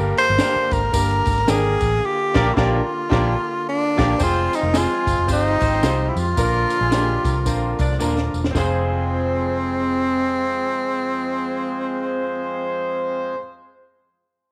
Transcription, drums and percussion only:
0.17 ride, tambourine
0.38 snare, ride, tambourine
0.71 kick, ride, tambourine
0.94 kick, ride, tambourine
1.11 ride
1.26 kick, ride, tambourine
1.38 snare, ride
1.48 snare, ride, tambourine
1.81 kick, ride, tambourine
2.35 kick, snare, crash
2.57 kick, snare
3.12 kick, snare
3.99 kick, snare, crash
4.20 kick, crash, tambourine
4.53 closed hi-hat, tambourine
4.74 snare, closed hi-hat, tambourine
5.07 kick, closed hi-hat, tambourine
5.28 kick, closed hi-hat, tambourine
5.60 kick, closed hi-hat, tambourine
5.73 snare
5.83 snare, closed hi-hat, tambourine
6.17 open hi-hat, tambourine
6.37 kick, closed hi-hat, tambourine
6.70 closed hi-hat, tambourine
6.92 snare, closed hi-hat, tambourine
7.25 kick, closed hi-hat, tambourine
7.46 kick, closed hi-hat, tambourine
7.79 kick, closed hi-hat, tambourine
7.91 snare
8.00 tambourine
8.18 snare
8.34 tambourine
8.44 snare
8.55 kick, snare, tambourine

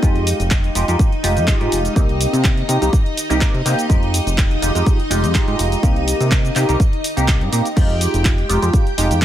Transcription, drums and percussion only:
0.03 kick, closed hi-hat, shaker
0.16 closed hi-hat
0.27 open hi-hat, shaker
0.40 closed hi-hat, shaker
0.51 kick, clap, closed hi-hat, shaker
0.64 closed hi-hat
0.75 open hi-hat, shaker
0.88 closed hi-hat, shaker
0.99 kick, closed hi-hat, shaker
1.12 closed hi-hat
1.24 open hi-hat, shaker
1.37 closed hi-hat, shaker
1.48 kick, clap, closed hi-hat, shaker
1.61 closed hi-hat
1.72 open hi-hat, shaker
1.85 closed hi-hat, shaker
1.96 kick, closed hi-hat, shaker
2.09 closed hi-hat
2.21 open hi-hat, shaker
2.34 closed hi-hat, shaker
2.44 kick, clap, closed hi-hat, shaker
2.58 closed hi-hat
2.69 open hi-hat, shaker
2.82 closed hi-hat, shaker
2.93 kick, closed hi-hat, shaker
3.06 closed hi-hat
3.17 open hi-hat, shaker
3.30 closed hi-hat, shaker
3.41 kick, clap, closed hi-hat, shaker
3.55 closed hi-hat
3.66 open hi-hat, shaker
3.79 closed hi-hat, shaker
3.90 kick, closed hi-hat, shaker
4.03 closed hi-hat
4.14 open hi-hat, shaker
4.27 closed hi-hat, shaker
4.38 kick, clap, closed hi-hat, shaker
4.51 closed hi-hat
4.62 open hi-hat, shaker
4.75 closed hi-hat, shaker
4.87 kick, closed hi-hat, shaker
5.00 closed hi-hat
5.11 open hi-hat, shaker
5.24 closed hi-hat, shaker
5.35 kick, clap, closed hi-hat, shaker
5.48 closed hi-hat
5.59 open hi-hat, shaker
5.72 closed hi-hat, shaker
5.83 kick, closed hi-hat, shaker
5.96 closed hi-hat
6.08 open hi-hat, shaker
6.21 closed hi-hat, shaker
6.31 kick, clap, closed hi-hat, shaker
6.45 closed hi-hat, shaker
6.56 clap, open hi-hat, shaker
6.69 closed hi-hat, shaker
6.80 kick, closed hi-hat, shaker
6.93 closed hi-hat
7.04 open hi-hat, shaker
7.17 closed hi-hat, shaker
7.28 kick, clap, closed hi-hat, shaker
7.41 closed hi-hat
7.53 open hi-hat, shaker
7.65 closed hi-hat, shaker
7.77 kick, closed hi-hat, crash, shaker
7.90 closed hi-hat
8.01 open hi-hat, shaker
8.14 closed hi-hat, shaker
8.25 kick, clap, closed hi-hat, shaker
8.38 closed hi-hat
8.50 open hi-hat, shaker
8.62 closed hi-hat, shaker
8.74 kick, closed hi-hat, shaker
8.87 closed hi-hat
8.98 open hi-hat, shaker
9.11 closed hi-hat, shaker
9.22 clap

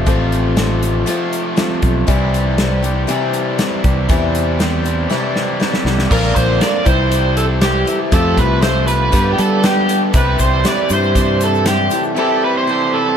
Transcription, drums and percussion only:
0.07 kick, closed hi-hat
0.32 closed hi-hat
0.57 snare, closed hi-hat
0.83 closed hi-hat
1.07 closed hi-hat
1.33 closed hi-hat
1.57 snare, closed hi-hat
1.82 kick, closed hi-hat
2.08 kick, closed hi-hat
2.34 closed hi-hat
2.58 snare, closed hi-hat
2.84 closed hi-hat
3.09 closed hi-hat
3.34 closed hi-hat
3.59 snare, closed hi-hat
3.84 kick, closed hi-hat
4.10 kick, closed hi-hat
4.35 closed hi-hat
4.60 snare, closed hi-hat
4.86 closed hi-hat
5.11 snare
5.36 snare
5.61 snare
5.74 snare
5.86 snare
5.99 snare
6.11 kick, crash
6.36 kick, closed hi-hat
6.61 snare, closed hi-hat
6.86 kick, closed hi-hat
7.12 closed hi-hat
7.37 closed hi-hat
7.62 snare, closed hi-hat
7.87 closed hi-hat
8.12 kick, closed hi-hat
8.37 kick, closed hi-hat
8.62 snare, closed hi-hat
8.88 closed hi-hat
9.13 kick, closed hi-hat
9.38 closed hi-hat
9.64 snare, closed hi-hat
9.89 closed hi-hat
10.14 kick, closed hi-hat, shaker
10.39 kick, closed hi-hat, shaker
10.65 snare, closed hi-hat, shaker
10.90 closed hi-hat, shaker
11.03 shaker
11.15 kick, closed hi-hat, shaker
11.41 closed hi-hat, shaker
11.54 shaker
11.66 snare, closed hi-hat, shaker
11.90 closed hi-hat, shaker
12.03 shaker

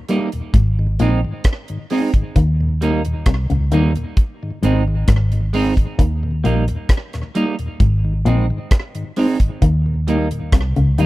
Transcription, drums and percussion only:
0.09 closed hi-hat
0.32 closed hi-hat
0.54 kick, closed hi-hat
0.99 closed hi-hat
1.44 kick, cross-stick, closed hi-hat
1.68 closed hi-hat
1.90 open hi-hat
2.14 kick, closed hi-hat
2.36 kick, closed hi-hat
2.82 closed hi-hat
3.05 closed hi-hat
3.26 kick, cross-stick, closed hi-hat
3.50 closed hi-hat
3.72 closed hi-hat
3.95 closed hi-hat
4.17 kick, closed hi-hat
4.63 closed hi-hat
5.08 kick, cross-stick, closed hi-hat
5.32 closed hi-hat
5.54 open hi-hat
5.77 kick, closed hi-hat
5.99 kick, closed hi-hat
6.45 closed hi-hat
6.68 closed hi-hat
6.89 kick, cross-stick, closed hi-hat
7.13 cross-stick, closed hi-hat
7.35 closed hi-hat
7.59 closed hi-hat
7.80 kick, closed hi-hat
8.26 closed hi-hat
8.71 kick, cross-stick, closed hi-hat
8.95 closed hi-hat
9.16 open hi-hat
9.40 kick, closed hi-hat
9.62 kick, closed hi-hat
10.08 closed hi-hat
10.31 closed hi-hat
10.52 kick, cross-stick, closed hi-hat
10.76 closed hi-hat
10.98 closed hi-hat

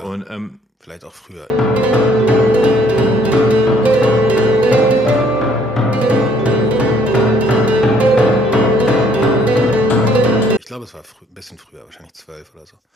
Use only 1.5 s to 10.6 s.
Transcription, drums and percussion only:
1.59 frame drum
1.93 frame drum
2.28 frame drum
2.63 frame drum
2.98 frame drum
3.33 frame drum
3.67 frame drum
4.02 frame drum
4.37 frame drum
4.71 frame drum
4.89 frame drum
5.07 frame drum
5.24 frame drum
5.41 frame drum
5.60 frame drum
5.76 frame drum
6.11 frame drum
6.46 frame drum
6.80 frame drum
7.14 frame drum
7.49 frame drum
7.83 frame drum
8.17 frame drum
8.53 frame drum
8.88 frame drum
9.22 frame drum
9.56 frame drum
9.90 riq, frame drum
10.07 riq
10.25 frame drum
10.42 riq

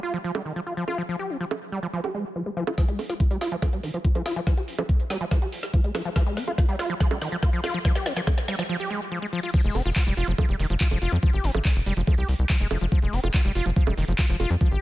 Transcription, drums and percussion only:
0.35 high bongo
0.88 high bongo
1.51 high bongo
2.04 high bongo
2.67 high bongo
2.78 kick, snare, closed hi-hat
2.88 closed hi-hat
2.99 open hi-hat, high bongo
3.10 snare, closed hi-hat
3.20 kick, closed hi-hat
3.31 closed hi-hat
3.41 snare, open hi-hat
3.52 closed hi-hat
3.62 kick, snare, closed hi-hat, high bongo
3.73 closed hi-hat
3.83 open hi-hat
3.94 closed hi-hat
4.05 kick, closed hi-hat
4.15 closed hi-hat, high bongo
4.26 snare, open hi-hat
4.36 closed hi-hat
4.47 kick, snare, closed hi-hat
4.57 closed hi-hat
4.68 open hi-hat
4.79 closed hi-hat, high bongo
4.89 kick, closed hi-hat
5.00 closed hi-hat
5.10 snare, open hi-hat
5.21 closed hi-hat
5.31 kick, snare, closed hi-hat, high bongo
5.42 closed hi-hat
5.52 open hi-hat
5.63 snare
5.74 kick, closed hi-hat
5.84 closed hi-hat
5.95 snare, open hi-hat, high bongo
6.05 closed hi-hat
6.16 kick, snare, closed hi-hat
6.26 closed hi-hat
6.37 snare, open hi-hat
6.48 closed hi-hat, high bongo
6.58 kick, snare, closed hi-hat
6.69 closed hi-hat
6.79 snare, open hi-hat
6.90 closed hi-hat
7.00 kick, snare, closed hi-hat
7.11 closed hi-hat, high bongo
7.22 snare, open hi-hat
7.32 closed hi-hat
7.43 kick, snare, closed hi-hat
7.53 closed hi-hat
7.64 snare, open hi-hat, high bongo
7.74 closed hi-hat
7.85 kick, snare, closed hi-hat
7.95 snare, closed hi-hat
8.06 snare, open hi-hat
8.17 snare, closed hi-hat
8.27 kick, snare, closed hi-hat, high bongo
8.38 snare, closed hi-hat
8.48 snare, open hi-hat
8.59 snare, closed hi-hat
9.33 closed hi-hat
9.38 closed hi-hat
9.43 closed hi-hat
9.49 closed hi-hat
9.54 kick, closed hi-hat, crash
9.75 open hi-hat, high bongo
9.86 closed hi-hat
9.96 kick, clap, closed hi-hat
10.17 open hi-hat
10.28 closed hi-hat
10.38 kick, closed hi-hat, high bongo
10.49 closed hi-hat
10.60 open hi-hat
10.70 closed hi-hat
10.81 kick, clap, closed hi-hat
10.91 high bongo
11.02 open hi-hat
11.12 closed hi-hat
11.23 kick, closed hi-hat
11.44 open hi-hat
11.55 high bongo
11.65 kick, clap, closed hi-hat
11.76 open hi-hat
11.86 open hi-hat
11.97 closed hi-hat
12.07 kick, closed hi-hat, high bongo
12.18 closed hi-hat
12.29 open hi-hat
12.39 closed hi-hat
12.50 kick, clap, closed hi-hat
12.71 open hi-hat, high bongo
12.81 closed hi-hat
12.92 kick, closed hi-hat
13.13 open hi-hat
13.24 closed hi-hat, high bongo
13.34 kick, clap, closed hi-hat
13.55 open hi-hat
13.66 closed hi-hat
13.76 kick, closed hi-hat
13.87 closed hi-hat, high bongo
13.98 open hi-hat
14.08 closed hi-hat
14.19 kick, clap, closed hi-hat
14.40 open hi-hat, high bongo
14.50 closed hi-hat
14.61 kick, closed hi-hat

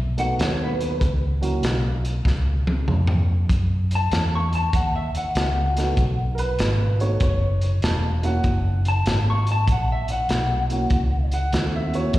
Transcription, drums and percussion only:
0.18 closed hi-hat
0.39 snare, closed hi-hat
0.81 closed hi-hat
1.01 kick, closed hi-hat
1.43 closed hi-hat
1.63 snare, closed hi-hat
2.05 closed hi-hat
2.25 kick, snare
2.67 high tom
2.88 mid tom
3.07 mid tom
3.49 kick, closed hi-hat
3.91 closed hi-hat
4.11 snare, closed hi-hat
4.53 closed hi-hat
4.73 kick, closed hi-hat
5.15 closed hi-hat
5.35 snare, closed hi-hat
5.77 snare, closed hi-hat
5.97 kick, closed hi-hat
6.38 closed hi-hat
6.59 snare, closed hi-hat
7.00 closed hi-hat
7.20 kick, closed hi-hat
7.61 closed hi-hat
7.82 snare, closed hi-hat
8.23 closed hi-hat
8.44 kick, closed hi-hat
8.85 closed hi-hat
9.06 snare, closed hi-hat
9.47 closed hi-hat
9.68 kick, closed hi-hat
10.08 closed hi-hat
10.29 snare, closed hi-hat
10.70 closed hi-hat
10.90 kick, closed hi-hat
11.32 closed hi-hat
11.52 snare, closed hi-hat
11.94 closed hi-hat
12.13 kick, closed hi-hat

